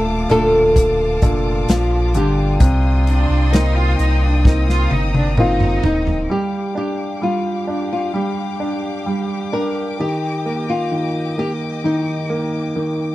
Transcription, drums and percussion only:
0.30 closed hi-hat medium
0.76 kick medium
0.76 closed hi-hat medium
1.22 kick medium
1.22 closed hi-hat medium
1.68 snare loud
1.68 closed hi-hat medium
2.14 closed hi-hat medium
2.60 kick loud
2.60 closed hi-hat medium
3.07 closed hi-hat medium
3.53 snare medium
3.53 closed hi-hat medium
3.99 closed hi-hat medium
4.45 kick medium
4.45 snare medium
4.69 snare medium
4.91 high tom medium
5.14 high tom medium
5.37 mid tom medium
5.60 mid tom medium
5.84 floor tom loud
6.07 floor tom medium

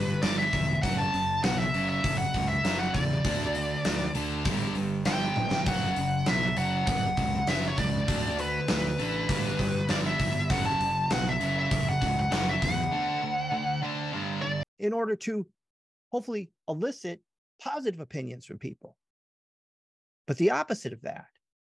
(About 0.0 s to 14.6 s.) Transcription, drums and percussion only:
0.22 snare loud
0.22 open hi-hat medium
0.53 kick medium
0.53 open hi-hat soft
0.83 kick loud
0.83 open hi-hat medium
1.14 open hi-hat soft
1.44 snare loud
1.44 open hi-hat medium
1.59 snare soft
1.74 open hi-hat soft
2.04 kick loud
2.04 open hi-hat medium
2.34 kick medium
2.34 open hi-hat soft
2.65 snare medium
2.65 open hi-hat medium
2.94 kick medium
2.94 open hi-hat soft
3.25 kick loud
3.25 open hi-hat medium
3.55 open hi-hat medium
3.85 snare loud
3.85 open hi-hat medium
4.15 open hi-hat medium
4.45 kick loud
4.45 open hi-hat medium
4.75 open hi-hat soft
5.05 snare loud
5.05 open hi-hat medium
5.36 high tom medium
5.51 snare medium
5.66 kick loud
5.66 open hi-hat medium
5.96 open hi-hat soft
6.26 snare loud
6.26 open hi-hat medium
6.57 open hi-hat soft
6.87 kick loud
6.87 open hi-hat medium
7.17 kick medium
7.17 open hi-hat soft
7.47 snare medium
7.47 open hi-hat medium
7.78 kick medium
7.78 open hi-hat medium
8.08 kick loud
8.08 open hi-hat medium
8.39 open hi-hat medium
8.68 snare loud
8.68 open hi-hat medium
8.99 open hi-hat soft
9.29 kick loud
9.29 open hi-hat medium
9.59 kick medium
9.59 open hi-hat soft
9.89 snare medium
9.89 open hi-hat medium
10.19 kick medium
10.19 open hi-hat medium
10.50 kick loud
10.50 open hi-hat medium
10.81 open hi-hat medium
11.10 snare loud
11.10 open hi-hat medium
11.27 snare soft
11.41 open hi-hat soft
11.71 kick loud
11.71 open hi-hat medium
12.02 kick medium
12.02 open hi-hat soft
12.32 snare loud
12.32 open hi-hat medium
12.62 kick medium
12.62 open hi-hat medium

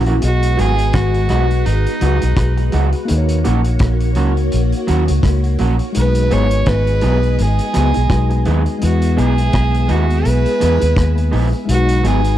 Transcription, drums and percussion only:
0.06 closed hi-hat medium
0.22 closed hi-hat medium
0.42 closed hi-hat medium
0.59 closed hi-hat medium
0.78 closed hi-hat soft
0.93 kick loud
0.93 cross-stick medium
0.93 closed hi-hat medium
1.14 closed hi-hat soft
1.29 cross-stick medium
1.29 closed hi-hat medium
1.51 closed hi-hat soft
1.66 closed hi-hat medium
1.86 closed hi-hat medium
2.01 closed hi-hat medium
2.21 closed hi-hat medium
2.37 kick loud
2.37 cross-stick loud
2.37 closed hi-hat medium
2.57 closed hi-hat soft
2.72 closed hi-hat medium
2.92 closed hi-hat soft
3.08 closed hi-hat medium
3.28 closed hi-hat medium
3.44 closed hi-hat medium
3.64 closed hi-hat soft
3.79 kick loud
3.79 cross-stick loud
3.79 closed hi-hat medium
4.00 closed hi-hat medium
4.15 closed hi-hat medium
4.37 closed hi-hat soft
4.52 closed hi-hat medium
4.72 closed hi-hat medium
4.88 closed hi-hat medium
5.08 closed hi-hat medium
5.23 kick loud
5.23 cross-stick loud
5.23 closed hi-hat medium
5.44 closed hi-hat soft
5.58 closed hi-hat medium
5.79 closed hi-hat soft
5.94 closed hi-hat medium
6.15 closed hi-hat medium
6.31 closed hi-hat medium
6.51 closed hi-hat soft
6.66 kick loud
6.66 cross-stick loud
6.66 closed hi-hat medium
6.87 closed hi-hat soft
7.01 closed hi-hat medium
7.23 closed hi-hat soft
7.38 closed hi-hat medium
7.58 closed hi-hat soft
7.74 cross-stick medium
7.74 closed hi-hat medium
7.94 closed hi-hat medium
8.10 kick loud
8.10 cross-stick loud
8.10 closed hi-hat medium
8.30 closed hi-hat soft
8.45 closed hi-hat medium
8.66 closed hi-hat soft
8.81 closed hi-hat medium
9.02 closed hi-hat medium
9.18 closed hi-hat medium
9.38 closed hi-hat soft
9.53 kick loud
9.53 cross-stick loud
9.53 closed hi-hat medium
9.74 closed hi-hat medium
9.89 closed hi-hat medium
10.10 closed hi-hat soft
10.25 closed hi-hat medium
10.46 closed hi-hat medium
10.61 closed hi-hat medium
10.81 closed hi-hat medium
10.96 kick loud
10.96 cross-stick loud
10.96 closed hi-hat medium
11.18 closed hi-hat soft
11.32 open hi-hat medium
11.53 closed hi-hat soft
11.69 closed hi-hat medium
11.88 closed hi-hat medium
12.04 closed hi-hat medium
12.24 closed hi-hat medium

